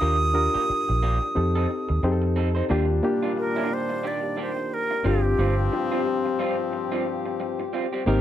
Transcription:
Already playing: flute D#6
0.00 fingered electric bass D#2, clean electric guitar A#3 D4 G4, reed electric piano D4 F4 G4 A#4
0.34 reed electric piano D4 F4 G4 A#4, muted clean electric guitar stroke
0.54 clean electric guitar A#3 D4 G4, muted fingered electric bass stroke
0.69 muted clean electric guitar stroke, muted fingered electric bass stroke
0.89 fingered electric bass A#1, muted clean electric guitar stroke
1.03 clean electric guitar A#3 D4 G4
1.22 muted clean electric guitar stroke
1.35 fingered electric bass F2, reed electric piano C4 D#4 G4 A4, muted clean electric guitar stroke
1.55 clean electric guitar C4 D#4 A4
1.70 muted clean electric guitar stroke
1.89 fingered electric bass D#2, muted clean electric guitar stroke
2.03 fingered electric bass F2, reed electric piano C4 D#4 G4 G#4, muted clean electric guitar stroke
2.12 reed electric piano A4
2.22 muted clean electric guitar stroke
2.36 clean electric guitar C4 D#4 A4
2.55 clean electric guitar C4 D#4 C5
2.69 fingered electric bass D#2, trombone section A#2 G3 D4, french horn section D#3 A#3 D4 F4 G4, clean electric guitar G3 D4 F4, reed electric piano A#3 D4 F4 G4
3.03 reed electric piano A#3 D4 F4 G4, muted clean electric guitar stroke
3.23 clean electric guitar G3 D4 F4
3.36 flute A#4, muted clean electric guitar stroke
3.56 clean electric guitar G3 D4 F4
3.70 flute C5, muted clean electric guitar stroke
3.89 muted clean electric guitar stroke
4.03 clean electric guitar G3 D4 G4, flute D5
4.23 muted clean electric guitar stroke
4.37 clean electric guitar G3 D4 G4
4.42 flute C5
4.57 muted clean electric guitar stroke
4.74 flute A#4
4.91 muted clean electric guitar stroke
5.04 fingered electric bass G1, trombone section G2 F3 C4, clean electric guitar G3 C4 F4, reed electric piano C4 D4 F4 G4, french horn section C4 F4, flute G4
5.25 muted clean electric guitar stroke
5.39 fingered electric bass G1, clean electric guitar G3 C4 F4
5.73 reed electric piano C4 D4 F4 G4, muted clean electric guitar stroke
5.92 clean electric guitar G3 C4 F4
6.06 muted clean electric guitar stroke
6.26 muted clean electric guitar stroke
6.39 clean electric guitar G3 C4 F4
6.59 muted clean electric guitar stroke
6.72 muted clean electric guitar stroke
6.92 clean electric guitar G3 C4 F4
7.06 muted clean electric guitar stroke
7.26 muted clean electric guitar stroke
7.40 muted clean electric guitar stroke
7.60 muted clean electric guitar stroke
7.73 clean electric guitar G3 C4 F4
7.93 clean electric guitar G3 C4 G4
8.06 fingered electric bass G#1, trombone section C3 A#3 D#4, french horn section G#3 D#4 A#4 C5, reed electric piano A#3 C4 D#4 G4, clean electric guitar C4 G4 A#4

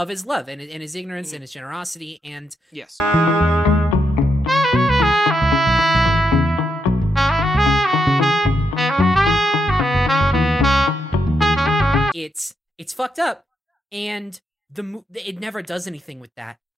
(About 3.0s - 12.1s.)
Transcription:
Already playing: baritone saxophone G#2, tenor saxophone G#3, alto saxophone G#4
3.14 fingered electric bass E3
3.27 clean electric guitar E3
3.40 fingered electric bass E2
3.65 fingered electric bass D#2, clean electric guitar G#3
3.93 fingered electric bass C#2, clean electric guitar F#3
4.18 fingered electric bass C#2, clean electric guitar C#3
4.46 clean electric guitar D#3, trumpet C#5
4.64 trumpet B4
4.73 fingered electric bass B2, clean electric guitar F#3, trumpet C#5
4.88 fingered electric bass C#2, trumpet B4
5.00 clean electric guitar E3, trumpet G#4
5.26 clean electric guitar D#3
5.31 trumpet E4
5.42 fingered electric bass C#2
5.52 clean electric guitar C#3
5.67 fingered electric bass B1
5.79 clean electric guitar D#3
5.94 fingered electric bass B1
6.06 fingered electric bass G#1, clean electric guitar E3
6.32 fingered electric bass E2, clean electric guitar C#3
6.59 clean electric guitar D#3
6.86 fingered electric bass B1, clean electric guitar F#3
7.01 fingered electric bass G#1
7.16 trumpet C#4
7.31 trumpet E4
7.39 clean electric guitar D#3, trumpet F#4
7.54 fingered electric bass C#2, trumpet G#4
7.66 clean electric guitar C#3
7.85 trumpet F#4
7.93 clean electric guitar D#3
8.07 fingered electric bass C#3
8.20 clean electric guitar E3, trumpet G#4
8.45 fingered electric bass G#1, clean electric guitar C#3
8.73 clean electric guitar D#3, trumpet B3
8.90 trumpet C#4
8.98 fingered electric bass F#2, clean electric guitar F#3, trumpet F#4
9.14 fingered electric bass G#1, trumpet G#4
9.27 clean electric guitar E3
9.54 clean electric guitar D#3
9.67 fingered electric bass G#1, trumpet F#4
9.80 clean electric guitar C#3, trumpet B3
9.94 fingered electric bass F#1
10.06 clean electric guitar D#3, trumpet C#4
10.21 fingered electric bass F#1
10.33 fingered electric bass D#2, clean electric guitar E3, trumpet B3
10.59 fingered electric bass C#2, clean electric guitar C#3
10.63 trumpet C#4
10.88 clean electric guitar D#3
11.12 fingered electric bass F#1, clean electric guitar F#3
11.27 fingered electric bass D#2
11.41 clean electric guitar E3, trumpet G#4
11.56 trumpet C#4
11.67 clean electric guitar D#3, trumpet G#4
11.80 fingered electric bass G#1, trumpet C#4
11.94 clean electric guitar C#3, trumpet G#4

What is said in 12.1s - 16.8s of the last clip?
it's it's fucked up and the it never does anything with that